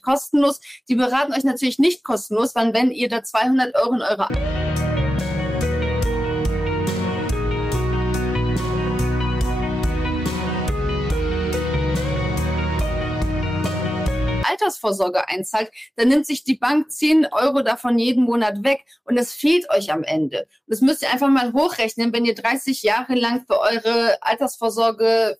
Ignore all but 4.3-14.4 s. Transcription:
4.30 6.02 D#3 medium
4.30 4.43 B3 soft
4.30 4.55 D#4 soft
4.34 4.94 D#2 medium
4.34 7.69 A#2 medium
4.34 7.69 D#3 medium
4.34 14.43 F#3 medium
4.34 14.43 D#4 medium
4.34 14.43 F#4 medium
4.34 4.98 D#5 medium
4.34 kick loud
4.34 crash medium
4.55 5.39 F#4 medium
4.76 5.60 D#4 medium
4.76 closed hi-hat soft
4.97 5.58 C#2 medium
4.97 5.81 A#4 medium
4.97 5.20 C#5 medium
5.18 6.87 F#3 medium
5.18 5.62 C#5 medium
5.18 snare loud
5.18 closed hi-hat medium
5.39 6.24 F#4 medium
5.61 6.41 D#2 medium
5.61 6.45 D#4 medium
5.61 6.05 B4 medium
5.61 closed hi-hat soft
5.82 6.65 A#4 medium
6.02 9.52 D#3 medium
6.02 7.27 A#4 medium
6.02 kick medium
6.02 closed hi-hat medium
6.24 7.08 F#4 medium
6.45 7.26 F#2 medium
6.45 7.29 D#4 medium
6.45 kick medium
6.45 closed hi-hat soft
6.66 7.50 A#4 medium
6.87 8.56 F#3 medium
6.87 snare medium
6.87 closed hi-hat medium
7.08 7.92 F#4 medium
7.29 7.70 A#1 medium
7.29 7.93 D#4 medium
7.29 7.75 G#4 medium
7.29 kick loud
7.29 closed hi-hat medium
7.51 7.81 A#4 medium
7.72 8.32 B1 medium
7.72 14.43 D#3 medium
7.72 11.07 B3 medium
7.72 8.58 F#4 medium
7.72 closed hi-hat medium
7.93 8.77 D#4 medium
8.14 8.98 B3 medium
8.14 closed hi-hat soft
8.35 8.96 A#1 medium
8.35 9.19 B4 medium
8.56 10.25 F#3 medium
8.56 10.23 F#4 medium
8.56 snare loud
8.56 closed hi-hat medium
8.78 9.62 D#4 medium
8.99 9.79 B1 medium
8.99 9.82 B3 medium
8.99 closed hi-hat medium
9.20 10.04 B4 medium
9.41 11.19 B2 medium
9.41 kick medium
9.41 closed hi-hat medium
9.63 10.46 D#4 medium
9.83 10.64 D#2 medium
9.83 10.67 B3 medium
9.83 kick medium
9.83 closed hi-hat soft
10.05 10.88 B4 medium
10.26 11.94 F#3 medium
10.26 snare medium
10.26 closed hi-hat medium
10.47 11.31 D#4 medium
10.68 11.08 C#2 medium
10.68 11.19 B3 medium
10.68 11.08 G#4 medium
10.68 kick loud
10.68 closed hi-hat medium
10.89 11.19 B4 medium
11.10 11.70 D#2 loud
11.10 14.43 A#2 medium
11.10 12.79 D#3 medium
11.10 11.54 A#4 medium
11.10 kick loud
11.10 closed hi-hat medium
11.31 12.15 F#4 medium
11.52 12.36 D#4 medium
11.52 11.96 B4 medium
11.52 closed hi-hat soft
11.73 12.34 C#2 medium
11.73 12.57 A#4 medium
11.95 13.64 F#3 medium
11.95 12.81 C#5 medium
11.95 snare loud
11.95 closed hi-hat medium
12.16 13.00 F#4 medium
12.37 13.17 D#2 medium
12.37 13.21 D#4 medium
12.37 closed hi-hat medium
12.58 13.42 A#4 medium
12.79 14.43 D#3 medium
12.79 13.64 D#5 loud
12.79 kick medium
12.79 closed hi-hat medium
13.01 13.85 F#4 medium
13.22 14.02 F#2 medium
13.22 14.06 D#4 medium
13.22 kick medium
13.22 closed hi-hat soft
13.43 14.27 A#4 medium
13.64 14.43 F#3 medium
13.64 14.07 D#5 loud
13.64 snare medium
13.64 closed hi-hat medium
13.85 14.43 F#4 medium
14.06 14.43 A#1 medium
14.06 14.43 D#4 medium
14.06 14.43 C#5 medium
14.06 kick loud
14.06 closed hi-hat medium
14.28 14.43 A#4 medium

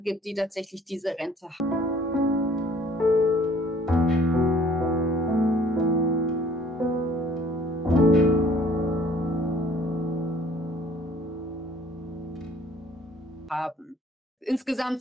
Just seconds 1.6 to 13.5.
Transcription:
1.60 3.84 A2 medium
1.60 2.53 E3 soft
1.60 2.12 C#4 soft
1.71 3.40 E4 soft
2.14 3.84 C#4 soft
3.00 3.85 A4 soft
3.88 7.86 E2 medium
4.34 6.24 B2 soft
4.81 5.75 E3 soft
5.28 7.31 A3 soft
5.76 7.87 E3 soft
6.80 7.88 B3 soft
7.85 12.31 A1 soft
7.85 12.33 E2 soft
7.90 12.36 E3 soft
7.90 12.38 A3 soft
7.95 12.40 C#4 soft
7.95 12.43 A4 soft

